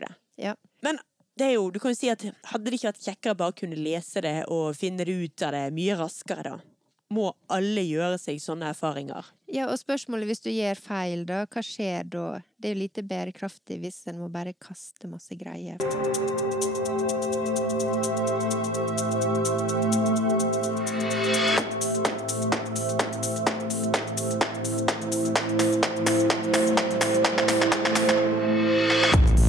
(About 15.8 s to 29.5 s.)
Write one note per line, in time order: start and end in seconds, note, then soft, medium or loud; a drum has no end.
15.80 21.54 A3 medium
15.80 28.19 A3 medium
15.80 21.54 E4 medium
15.80 28.19 G4 medium
15.80 21.54 C5 medium
15.80 28.19 C5 medium
15.80 28.19 E5 medium
15.80 downlifter medium
15.80 cabasa soft
15.91 cabasa soft
16.04 cabasa soft
16.14 cabasa medium
16.28 cabasa soft
16.38 cabasa soft
16.51 cabasa soft
16.62 cabasa medium
16.75 cabasa soft
16.85 cabasa soft
16.99 cabasa soft
17.09 cabasa medium
17.22 cabasa soft
17.32 cabasa soft
17.46 cabasa soft
17.56 cabasa medium
17.69 cabasa soft
17.80 cabasa soft
17.93 cabasa soft
18.03 cabasa medium
18.17 cabasa soft
18.27 cabasa soft
18.40 cabasa soft
18.51 cabasa medium
18.64 cabasa soft
18.74 cabasa soft
18.88 cabasa soft
18.98 cabasa medium
19.11 cabasa soft
19.21 cabasa soft
19.35 cabasa soft
19.45 cabasa medium
19.58 cabasa soft
19.69 cabasa soft
19.82 cabasa soft
19.92 cabasa medium
20.06 cabasa soft
20.16 cabasa soft
20.29 cabasa soft
20.40 cabasa medium
20.53 cabasa soft
20.63 reverse cymbal medium
20.63 cabasa soft
20.77 cabasa soft
20.87 cabasa medium
21.00 cabasa soft
21.10 cabasa soft
21.24 cabasa soft
21.34 cabasa medium
21.47 cabasa soft
21.58 29.10 A3 medium
21.58 29.10 E4 medium
21.58 29.10 C5 medium
21.58 kick loud
21.58 snare soft
21.58 closed hi-hat medium
21.58 riser medium
21.58 cabasa soft
21.71 cabasa soft
21.81 open hi-hat loud
21.81 cabasa medium
21.95 closed hi-hat medium
21.95 cabasa soft
22.05 kick loud
22.05 snare soft
22.05 closed hi-hat medium
22.05 cabasa soft
22.18 cabasa soft
22.29 open hi-hat loud
22.29 cabasa medium
22.42 closed hi-hat medium
22.42 cabasa soft
22.52 kick loud
22.52 snare medium
22.52 closed hi-hat medium
22.52 cabasa soft
22.66 cabasa soft
22.76 open hi-hat loud
22.76 cabasa medium
22.89 closed hi-hat medium
22.89 cabasa soft
22.99 kick loud
22.99 snare medium
22.99 closed hi-hat medium
22.99 cabasa soft
23.13 closed hi-hat medium
23.13 cabasa soft
23.23 open hi-hat loud
23.23 cabasa medium
23.36 closed hi-hat medium
23.36 cabasa soft
23.47 kick loud
23.47 snare medium
23.47 closed hi-hat medium
23.47 cabasa soft
23.60 cabasa soft
23.70 open hi-hat loud
23.70 cabasa medium
23.84 closed hi-hat medium
23.84 cabasa soft
23.94 kick loud
23.94 snare medium
23.94 closed hi-hat medium
23.94 cabasa soft
24.07 cabasa soft
24.17 open hi-hat loud
24.17 cabasa medium
24.31 closed hi-hat medium
24.31 cabasa soft
24.41 kick loud
24.41 snare medium
24.41 closed hi-hat medium
24.41 cabasa soft
24.54 cabasa soft
24.65 open hi-hat loud
24.65 cabasa medium
24.78 closed hi-hat medium
24.78 cabasa soft
24.88 kick loud
24.88 snare medium
24.88 closed hi-hat medium
24.88 cabasa soft
25.02 closed hi-hat medium
25.02 cabasa soft
25.12 open hi-hat loud
25.12 cabasa medium
25.25 closed hi-hat medium
25.25 cabasa soft
25.36 kick loud
25.36 snare medium
25.36 closed hi-hat medium
25.36 cabasa soft
25.49 cabasa soft
25.59 snare medium
25.59 open hi-hat loud
25.59 cabasa medium
25.72 closed hi-hat medium
25.72 cabasa soft
25.83 kick loud
25.83 snare medium
25.83 closed hi-hat medium
25.83 cabasa soft
25.96 cabasa soft
26.06 snare medium
26.06 open hi-hat loud
26.06 cabasa medium
26.20 closed hi-hat medium
26.20 cabasa soft
26.30 kick loud
26.30 snare medium
26.30 closed hi-hat medium
26.30 cabasa soft
26.43 cabasa soft
26.54 snare medium
26.54 open hi-hat loud
26.54 cabasa medium
26.67 closed hi-hat medium
26.67 cabasa soft
26.77 kick loud
26.77 snare medium
26.77 closed hi-hat medium
26.77 cabasa soft
26.91 closed hi-hat medium
26.91 cabasa soft
27.01 snare medium
27.01 open hi-hat loud
27.01 cabasa medium
27.14 closed hi-hat medium
27.14 cabasa soft
27.25 kick loud
27.25 snare medium
27.25 closed hi-hat medium
27.25 cabasa soft
27.38 snare medium
27.38 cabasa soft
27.48 snare medium
27.48 open hi-hat loud
27.48 cabasa medium
27.61 snare medium
27.61 closed hi-hat soft
27.61 cabasa soft
27.72 kick loud
27.72 snare loud
27.72 closed hi-hat medium
27.72 cabasa soft
27.85 snare medium
27.85 cabasa soft
27.95 snare loud
27.95 open hi-hat loud
27.95 cabasa medium
28.09 snare medium
28.09 closed hi-hat medium
28.09 cabasa soft
28.19 reverse cymbal medium
28.90 snare medium
29.03 snare medium
29.13 29.36 A1 medium
29.13 29.48 A3 medium
29.13 29.48 E4 medium
29.13 29.48 C5 medium
29.13 kick loud
29.13 closed hi-hat medium
29.13 impact medium
29.13 cabasa medium
29.27 cabasa soft
29.37 29.48 A1 loud
29.37 open hi-hat loud